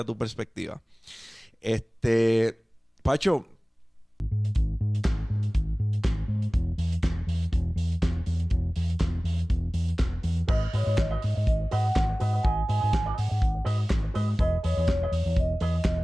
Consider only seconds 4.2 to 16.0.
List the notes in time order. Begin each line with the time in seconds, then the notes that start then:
4.31 G#2
4.45 closed hi-hat
4.55 G#1, kick, closed hi-hat
4.81 G#2
4.95 closed hi-hat
5.04 G#1, kick, snare, clap, closed hi-hat
5.30 G#2
5.43 closed hi-hat
5.55 G#1, kick, closed hi-hat
5.80 G#2
5.93 closed hi-hat
6.04 G#1, kick, snare, clap, closed hi-hat
6.28 G#2
6.42 closed hi-hat
6.54 E1, kick, closed hi-hat
6.78 E2, open hi-hat
6.92 closed hi-hat
7.03 E1, kick, snare, clap, closed hi-hat
7.27 E2, open hi-hat
7.43 closed hi-hat
7.52 E1, kick, closed hi-hat
7.76 E2, open hi-hat
7.92 closed hi-hat
8.02 E1, kick, snare, clap, closed hi-hat
8.26 E2, open hi-hat
8.40 closed hi-hat
8.50 E1, kick, closed hi-hat
8.76 E2, open hi-hat
8.90 closed hi-hat
8.99 E1, kick, snare, clap, closed hi-hat
9.24 E2, open hi-hat
9.39 closed hi-hat
9.50 E1, kick, closed hi-hat
9.74 E2, open hi-hat
9.88 closed hi-hat
9.99 E1, kick, snare, clap, closed hi-hat
10.23 E2, open hi-hat
10.37 closed hi-hat
10.48 G#1 F#4 B4 D#5, kick, crash
10.52 D#5
10.73 G#2 F#4 B4 C#5 D#5, open hi-hat
10.86 G#2 F#4 B4 D#5
10.97 G#1 D#5, muted clean electric guitar stroke, kick, snare, clap, closed hi-hat
11.11 F#4 B4 D#5
11.22 G#2, muted clean electric guitar stroke, open hi-hat
11.35 G#2, muted clean electric guitar stroke
11.47 G#1 D#5, kick, closed hi-hat
11.60 muted clean electric guitar stroke
11.71 G#2 F#4 B4 D#5 F#5, open hi-hat
11.85 muted clean electric guitar stroke
11.96 G#1, muted clean electric guitar stroke, kick, snare, clap, closed hi-hat
12.10 muted clean electric guitar stroke
12.20 G#2 F#4 B4 D#5, open hi-hat
12.33 F#4 B4 D#5
12.43 G#1 F#4 B4 D#5 G#5, kick, closed hi-hat
12.68 G#2 F#4 B4 D#5 G#5, open hi-hat
12.81 G#2 F#4 B4 D#5
12.92 G#1, muted clean electric guitar stroke, kick, snare, clap
13.06 F#4 B4 D#5
13.16 G#2 F#5, muted clean electric guitar stroke, open hi-hat
13.29 G#2, muted clean electric guitar stroke
13.42 G#1, kick, closed hi-hat
13.54 muted clean electric guitar stroke
13.65 G#2 F#4 B4 D#5, open hi-hat
13.78 muted clean electric guitar stroke
13.89 G#1, muted clean electric guitar stroke, kick, snare, clap, closed hi-hat
14.03 muted clean electric guitar stroke
14.14 G#2 F#4 B4 D#5, open hi-hat
14.29 muted clean electric guitar stroke
14.39 E1 G#4 B4 D#5, kick, closed hi-hat
14.63 E2 G#4 B4 C#5 D#5, open hi-hat
14.77 E2 G#4 B4 D#5
14.87 E1, muted clean electric guitar stroke, kick, snare, clap, closed hi-hat
15.03 G#4 B4 D#5
15.12 E2, muted clean electric guitar stroke, open hi-hat
15.26 E2, muted clean electric guitar stroke
15.36 E1 D#5, kick, closed hi-hat
15.51 muted clean electric guitar stroke
15.60 E2 G#4 B4 D#5, open hi-hat
15.75 muted clean electric guitar stroke
15.84 E1 D#5, muted clean electric guitar stroke, kick, snare, clap, closed hi-hat
15.98 muted clean electric guitar stroke